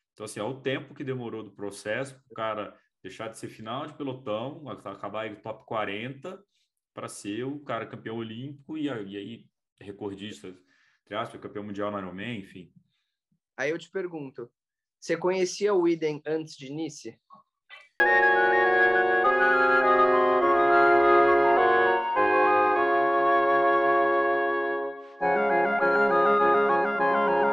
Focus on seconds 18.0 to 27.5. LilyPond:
<<
  \new Staff \with { instrumentName = "Flute" } { \time 4/4 \key des \major \tempo 4 = 101 bes'''16 aes'''16 ges'''16 bes'''16 aes'''8 ges'''8 ees'''16 ges'''16 f'''8 ees'''16 ees'''16 c'''8 | des'''16 ees'''16 f'''8 ees'''8 des'''16 bes''16 c'''8 bes''8 c'''16 des'''16 ees'''8 | des'''2.~ des'''8 r8 | ges''8 f''8 f'''8 ees'''4 des'''8 c'''8 bes''8 | }
  \new Staff \with { instrumentName = "Oboe" } { \time 4/4 \key des \major des''2 aes'4 aes'4 | aes'2 des''8 r8 c''4 | des''2.~ des''8 r8 | aes''16 f''16 aes''16 f''16 aes''16 f''16 aes''16 f''16 aes''16 f''16 aes''16 f''16 aes''16 f''16 aes''16 f''16 | }
  \new Staff \with { instrumentName = "Clarinet" } { \time 4/4 \key des \major aes''4 ges''4 aes''4 ees''4 | f''2 ges''8 r8 aes''4 | f''2.~ f''8 r8 | f'16 aes'16 f'16 aes'16 f'16 aes'16 f'16 aes'16 f'16 aes'16 f'16 aes'16 f'16 aes'16 f'16 aes'16 | }
  \new Staff \with { instrumentName = "French horn" } { \clef bass \time 4/4 \key des \major ges'2 ges'4 ges'4 | f'2 ges'8. r16 ges'4 | f'2.~ f'8 r8 | f16 aes16 f16 aes16 f16 aes16 f16 aes16 f16 aes16 f16 aes16 f16 aes16 f16 aes16 | }
  \new Staff \with { instrumentName = "Bassoon" } { \clef bass \time 4/4 \key des \major bes,2 c2 | des2 bes,8 r8 aes,4 | des2.~ des8 r8 | des4 des4 des4 des4 | }
>>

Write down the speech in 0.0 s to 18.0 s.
Então, assim, é o tempo que demorou do processo o cara deixar de ser final de pelotão, acabar em top 40 para ser o cara campeão olímpico e, e aí recordista, entre aspas, campeão mundial no Ironman, enfim. Aí eu te pergunto, você conhecia o Iden antes de Nice?